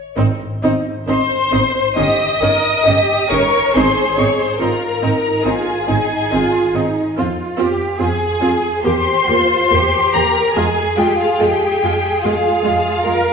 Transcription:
Already playing: violin section C#5
0.17 double bass section G#1, viola section C4 D#4
0.63 double bass section G#1, viola section C4 D#4
1.08 double bass section G#1, viola section C4 D#4, violin section C5 C6
1.52 double bass section G#1, viola section C4 D#4
1.97 double bass section G1, viola section C#4 D#4, cello section G4, violin section D#5 D#6
2.41 double bass section G1, viola section C#4 D#4, cello section A#4
2.85 double bass section G1, viola section C#4 D#4, cello section G4
3.30 double bass section G1, viola section C#4 D#4, cello section A#4, violin section C#5 C#6
3.74 double bass section G#1, viola section C4 D#4, cello section G#4, violin section C5 C6
4.17 double bass section G#1, viola section C4 D#4, violin section C#5 C#6
4.39 violin section C5 C6
4.60 double bass section G#1, viola section C4 D#4, cello section F4, violin section A#4 A#5
5.03 double bass section G#1, viola section C4 D#4, cello section D#4
5.45 double bass section G#1, viola section C4 D#4, cello section F4, violin section G#4 G#5
5.88 double bass section G#1, viola section C4 D#4, cello section D#4
6.32 double bass section G#1, viola section C4 D#4, cello section F4
6.75 double bass section G#1, viola section C4 D#4, cello section D#4
7.17 double bass section F2, viola section C4 F4, cello section F4
7.58 double bass section F2, viola section C4 F4, cello section G4
7.99 double bass section F2, viola section C4 F4, violin section G#4 G#5, cello section G#4
8.41 double bass section F2, viola section C4 F4
8.84 double bass section E2, viola section A#3 G4, cello section G4, violin section C5 C6
9.27 double bass section E2, viola section A#3 G4, cello section F4
9.71 double bass section E2, viola section A#3 G4, cello section G4
10.14 double bass section E2, viola section A#3 G4, violin section A#4 A#5
10.55 double bass section F2, viola section G#3 F4, cello section G#4, violin section G#4 G#5
10.97 double bass section F2, viola section G#3 F4, violin section G4 G5
11.19 violin section F4 F5
11.39 double bass section F2, viola section G#3 F4, violin section G4 G5
11.81 double bass section F2, viola section G#3 F4
12.23 double bass section F2, viola section G#3 F4, violin section F4 F5
12.64 double bass section F2, viola section G#3 F4
13.05 double bass section F2, viola section G#3 F4, cello section A#4

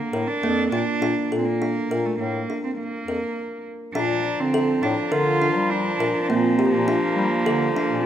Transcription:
Already playing: cello A#3
0.13 bass clarinet A2, kalimba A#4
0.27 cello D4
0.43 bass clarinet F2, kalimba A#3
0.71 bass clarinet A#2, cello D4, kalimba F4
1.01 bass clarinet A#2, kalimba D4
1.31 bass clarinet A#2, kalimba A4
1.38 cello C4
1.46 cello A#3
1.62 kalimba D4
1.90 bass clarinet A#2, kalimba A#4
2.05 cello A3
2.18 bass clarinet A2, cello A#3
2.50 kalimba D4
2.64 cello C4
2.79 cello A#3
3.07 bass clarinet F2, kalimba A#4
3.94 bass clarinet A#2, viola F3, cello D4, kalimba D4, woodwind section D5 A5 A#5
4.38 bass clarinet D3, cello C4
4.54 kalimba A4
4.82 bass clarinet A2, cello D4, kalimba D4
5.12 bass clarinet D3, cello F4, kalimba A#4
5.42 kalimba D4
5.56 bass clarinet G3
5.70 cello D4
5.99 bass clarinet A#2, kalimba A#4
6.22 cello D4
6.28 bass clarinet A#2, kalimba A#3, cello C4
6.59 kalimba G4
6.73 bass clarinet A#2, cello A#3
6.88 kalimba D4
7.16 bass clarinet G3
7.45 bass clarinet D3, kalimba A4
7.76 cello A#3, kalimba D4
7.89 bass clarinet A#2

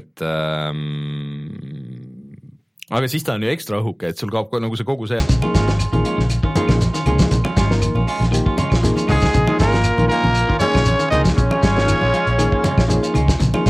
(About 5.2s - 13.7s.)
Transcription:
5.29 fingered electric bass A#1, clean electric guitar C#3, kick, snare, closed hi-hat, low conga, shekere
5.42 reed electric piano F3 A#3 D#4 G#4, clean electric guitar C#4 F4, high conga, claves
5.54 fingered electric bass G#1, clean electric guitar G#3 C#4 F4, kick, snare, closed hi-hat, shekere
5.68 clean electric guitar F3, snare, closed hi-hat, shekere
5.79 closed hi-hat, high conga, claves, shekere
5.92 fingered electric bass A#1, clean electric guitar D#3 C#4 F4, reed electric piano F3 A#3 D#4 G#4, closed hi-hat, high conga
6.05 clean electric guitar G#3 C#4 F4, closed hi-hat, shekere
6.18 fingered electric bass A#1, clean electric guitar C#3, snare
6.30 closed hi-hat, high conga, claves, shekere
6.43 clean electric guitar D#3 C#4 F4, kick
6.56 reed electric piano F3 A#3 D#4 G#4, clean electric guitar G#3 C#4 F4, closed hi-hat, high conga, shekere
6.68 fingered electric bass A#1, clean electric guitar C#3, kick, snare, closed hi-hat, low conga, claves, shekere
6.81 snare, closed hi-hat, high conga, shekere
6.94 clean electric guitar D#3 C#4 F4, snare, closed hi-hat, shekere
7.06 fingered electric bass C#2, reed electric piano F3 A#3 D#4 G#4, clean electric guitar G#3 C#4 F4, closed hi-hat, high conga, low conga, claves, shekere
7.19 clean electric guitar F3, kick, snare, shekere
7.31 fingered electric bass A#1, kick, closed hi-hat, low conga, shekere
7.44 clean electric guitar C#4 F4, high conga, claves
7.56 fingered electric bass G#1, clean electric guitar G3 G#3 C#4 F4, kick, snare, closed hi-hat, shekere
7.69 reed electric piano F3 A#3 D#4 A#4, snare, shekere
7.82 clean electric guitar D#3, closed hi-hat, high conga, claves, shekere
7.95 fingered electric bass A#1, clean electric guitar C#4 F4, high conga
8.07 clean electric guitar G#3 C#4 F4, open hi-hat, shekere
8.20 fingered electric bass A#1, snare, closed hi-hat, high conga
8.32 clean electric guitar D#3, reed electric piano F3 A#3 D#4 G4, closed hi-hat, high conga, claves, shekere
8.46 clean electric guitar C#4 F4, kick
8.57 clean electric guitar C#3 G#3 C#4 F4, closed hi-hat, high conga, shekere
8.70 fingered electric bass A#1, kick, snare, claves, shekere
8.83 clean electric guitar F3, reed electric piano F3 A#3 D#4 G#4, snare, closed hi-hat, high conga, shekere
8.96 clean electric guitar C#4 F4, closed hi-hat, high conga, shekere
9.07 fingered electric bass C#2, baritone saxophone G#2, clean electric guitar D#3 G#3 C#4 F4, tenor saxophone G#3, trumpet G#4, kick, open hi-hat, high conga, low conga, claves, shekere
9.21 kick, snare, shekere
9.33 fingered electric bass A#1, clean electric guitar C#3, kick, closed hi-hat, low conga, shekere
9.47 reed electric piano F3 A#3 D#4 G#4, clean electric guitar C#4 F4, high conga, claves
9.59 fingered electric bass G#1, baritone saxophone A#2, clean electric guitar G#3 C#4 F4, tenor saxophone A#3, trumpet A#4, kick, snare, closed hi-hat, shekere
9.72 clean electric guitar F3, snare, closed hi-hat, shekere
9.84 closed hi-hat, high conga, claves, shekere
9.97 fingered electric bass A#1, clean electric guitar D#3 C#4 F4, reed electric piano F3 A#3 D#4 A#4, closed hi-hat, high conga
10.08 baritone saxophone A#2, clean electric guitar G#3 C#4 F4, tenor saxophone A#3, trumpet A#4, closed hi-hat, shekere
10.23 fingered electric bass A#1, clean electric guitar C#3, high conga
10.35 closed hi-hat, high conga, claves, shekere
10.49 clean electric guitar D#3 C#4 F4, kick
10.60 baritone saxophone C#3, reed electric piano F3 A#3 D#4 G#4, clean electric guitar G#3 C#4 F4, tenor saxophone C#4, trumpet C#5, closed hi-hat, high conga, shekere
10.74 fingered electric bass A#1, clean electric guitar C#3, kick, snare, closed hi-hat, low conga, claves, shekere
10.85 closed hi-hat, high conga, shekere
10.99 clean electric guitar D#3 C#4 F4, closed hi-hat, shekere
11.10 fingered electric bass C#2, baritone saxophone D#3, reed electric piano F3 A#3 D#4 G#4, clean electric guitar G#3 C#4 F4, tenor saxophone D#4, trumpet D#5, closed hi-hat, high conga, low conga, claves, shekere
11.24 clean electric guitar F3, kick, snare, shekere
11.36 fingered electric bass A#1, baritone saxophone C#3, tenor saxophone C#4, trumpet C#5, kick, closed hi-hat, low conga, shekere
11.51 clean electric guitar C#4 F4, high conga, claves
11.63 fingered electric bass G#1, clean electric guitar G3 G#3 C#4 F4, kick, snare, closed hi-hat, shekere
11.75 reed electric piano F3 A#3 D#4 F4, snare, shekere
11.88 clean electric guitar D#3, closed hi-hat, high conga, claves, shekere
12.01 fingered electric bass A#1, clean electric guitar C#4 F4, high conga
12.13 clean electric guitar F3 G#3 C#4 F4, closed hi-hat, shekere
12.27 fingered electric bass A#1, closed hi-hat
12.38 clean electric guitar D#3, reed electric piano F3 A#3 D#4 G#4, closed hi-hat, high conga, claves, shekere
12.52 clean electric guitar C#4 F4, kick
12.64 clean electric guitar C#3 G#3 C#4 F4, closed hi-hat, high conga, shekere
12.78 fingered electric bass A#1, kick, snare, claves, shekere
12.88 reed electric piano F3 A#3 D#4 G#4, clean electric guitar F3, closed hi-hat, high conga, shekere
13.03 clean electric guitar C#4 F4, closed hi-hat, shekere
13.14 fingered electric bass C#2, clean electric guitar D#3 G#3 C#4, closed hi-hat, high conga, low conga, claves, shekere
13.28 kick, snare, shekere
13.40 fingered electric bass A#1, clean electric guitar C#3, kick, closed hi-hat, low conga, shekere
13.54 reed electric piano F3 A#3 D#4 G#4, clean electric guitar C#4 F4, high conga, claves
13.66 fingered electric bass G#1, clean electric guitar G#3, closed hi-hat

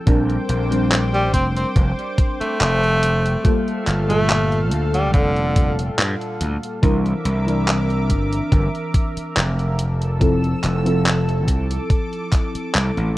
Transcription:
0.06 slap bass A#1, fm electric piano G3 C4 D4 A#4, analog synth pad C5 G5 D6, kick, closed hi-hat
0.30 closed hi-hat
0.49 slap bass A#1, closed hi-hat
0.70 fm electric piano G3 C4 D4 C5, closed hi-hat
0.91 clap, closed hi-hat
1.14 tenor saxophone G3, closed hi-hat
1.34 slap bass F1, tenor saxophone C4, kick, closed hi-hat
1.56 tenor saxophone C4, closed hi-hat
1.76 slap bass F1, kick, closed hi-hat
1.99 closed hi-hat
2.18 kick, closed hi-hat
2.41 tenor saxophone A3, muted slap bass stroke, closed hi-hat
2.60 slap bass F1, clap, closed hi-hat
2.84 closed hi-hat
3.03 closed hi-hat
3.26 closed hi-hat
3.44 fm electric piano G3 A#3 F4 A4, analog synth pad A4 F5, kick, closed hi-hat
3.68 closed hi-hat
3.87 slap bass G1, clap, closed hi-hat
4.08 fm electric piano A#2 G3 F4 A4, tenor saxophone A3, closed hi-hat
4.29 clap, closed hi-hat
4.52 closed hi-hat
4.71 slap bass D2, closed hi-hat
4.94 tenor saxophone G3, closed hi-hat
5.13 slap bass F1, tenor saxophone D3, kick, closed hi-hat
5.36 closed hi-hat
5.56 kick, closed hi-hat
5.79 closed hi-hat
5.98 slap bass G2, clap, closed hi-hat
6.21 closed hi-hat
6.41 slap bass D2, closed hi-hat
6.63 closed hi-hat
6.82 slap bass C2, fm electric piano E3 C4 D4 A#4, analog synth pad A#4 E5 D6, kick, closed hi-hat
7.06 closed hi-hat
7.25 slap bass C2, closed hi-hat
7.46 fm electric piano E3 C4 D4 A#4, closed hi-hat
7.68 clap, closed hi-hat
7.90 closed hi-hat
8.10 slap bass G1, kick, closed hi-hat
8.33 closed hi-hat
8.52 slap bass G1, kick, closed hi-hat
8.75 closed hi-hat
8.94 kick, closed hi-hat
9.17 muted slap bass stroke, closed hi-hat
9.37 slap bass F1, clap, closed hi-hat
9.59 closed hi-hat
9.79 analog synth pad A4 E6, closed hi-hat
10.02 closed hi-hat
10.20 fm electric piano F3 C4 E4 A4, kick, closed hi-hat
10.44 closed hi-hat
10.63 slap bass F1, clap, closed hi-hat
10.84 fm electric piano F3 C4 E4 A4, closed hi-hat
11.06 clap, closed hi-hat
11.29 closed hi-hat
11.47 slap bass C2, analog synth pad D6, kick, closed hi-hat
11.71 closed hi-hat
11.90 kick, closed hi-hat
12.13 closed hi-hat
12.32 kick, clap, closed hi-hat
12.55 muted slap bass stroke, closed hi-hat
12.74 slap bass C2, clap, closed hi-hat
12.97 slap bass A1, closed hi-hat

